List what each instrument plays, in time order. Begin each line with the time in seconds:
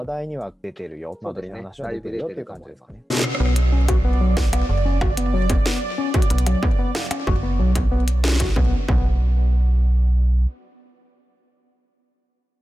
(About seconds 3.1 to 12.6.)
Already playing: analog synth pad C#3 C#4 F4 G#4 B4
3.10 snare
3.12 snare
3.15 snare
3.17 snare
3.19 snare
3.22 cross-stick, snare
3.35 cross-stick
3.40 fm bass B1, tine electric piano B3, synth texture D5
3.45 cross-stick
3.56 closed hi-hat
3.72 tine electric piano C#4
3.88 tine electric piano F#4, kick, closed hi-hat, percussion blips
4.05 tine electric piano B3
4.21 tine electric piano F#3
4.37 tine electric piano B3, kick, snare, percussion blips
4.53 tine electric piano B3, closed hi-hat, percussion blips
4.69 fm bass F#1
4.85 tine electric piano C#4
5.01 tine electric piano F#4, kick, percussion blips
5.17 tine electric piano B3, closed hi-hat
5.34 tine electric piano F#3
5.50 tine electric piano B3, kick, closed hi-hat
5.66 tine electric piano B3, snare
5.98 tine electric piano C#4
6.14 tine electric piano F#4, kick, closed hi-hat
6.22 closed hi-hat
6.30 fm bass B1, tine electric piano B3, closed hi-hat
6.38 closed hi-hat
6.46 tine electric piano F#3, closed hi-hat, percussion blips
6.63 tine electric piano B3, kick
6.79 tine electric piano B3
6.95 snare, percussion blips
6.97 percussion blips
6.99 percussion blips
7.02 percussion blips
7.04 percussion blips
7.06 percussion blips
7.09 closed hi-hat, percussion blips
7.11 tine electric piano C#4, percussion blips
7.27 fm bass F#1, tine electric piano F#4, kick
7.43 tine electric piano B3
7.59 fm bass B1, tine electric piano F#3
7.75 tine electric piano B3, kick, closed hi-hat
7.91 tine electric piano B3
8.08 closed hi-hat
8.24 tine electric piano C#4, snare
8.28 snare
8.32 snare
8.36 tine electric piano F#4, snare
8.40 kick, snare, closed hi-hat
8.44 snare
8.48 snare
8.52 tine electric piano B3, snare
8.56 fm bass B1, kick
8.88 fm bass B1, tine electric piano B3, kick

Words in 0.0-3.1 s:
話題には出てるよ、間取りの話は出てるよっていう感じですかね。